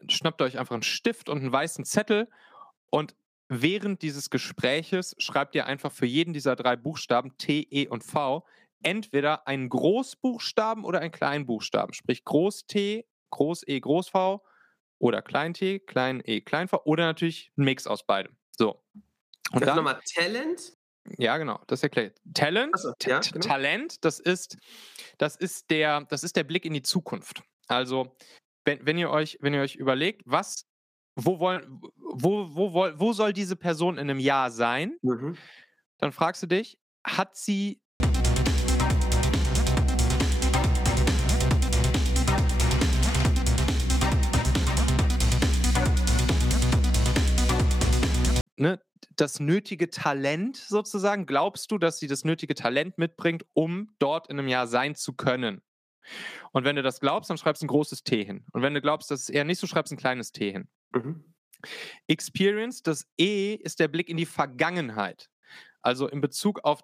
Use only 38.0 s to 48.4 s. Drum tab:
RD |x---x-x-x-x-x---x---x-x-x---x---|x---x---x---x---x---x-x-x---x---|x---x-x-x-x-x---x---x-x-x---xxxx|x---x---x---x---x---x-x-x-x-x-x-|
HH |x-x-o-x-x-x-o-x-x-x-o-x-x-x-o-x-|x-x-o-x-x-x-o-x-x-x-o-o-x-x-o-x-|x-x-o-x-x-x-o-x-x-x-o-x-x-x-o-x-|x-x-o-x-x-x-o-x-x-x-o-o-x-x-o-x-|
SD |----o---o---------------o-o-----|------o-o---o-------o---o-o-----|----o---o-----------o-o-o-o-oooo|------o-o---o-------o---o---o---|
BD |o-------o-------o-------o-------|o-------o-------o---o---o-------|o-------o-------o-------o-------|o-------o-------o---o---o-------|

RD |x---x-x-x-x-x---x---x-x-x---x---|x---x---x---x---x---x-x-x---x---|
HH |x-x-o-x-x-x-o-x-x-x-o-x-x-x-o-x-|x-x-o-x-x-x-o-x-x-x-o-o-x-x-o-x-|
SD |----o---o---------------o-o-----|------o-o---o-------o---o-o-----|
BD |o-------o-------o-------o-------|o-------o-------o---o---o-------|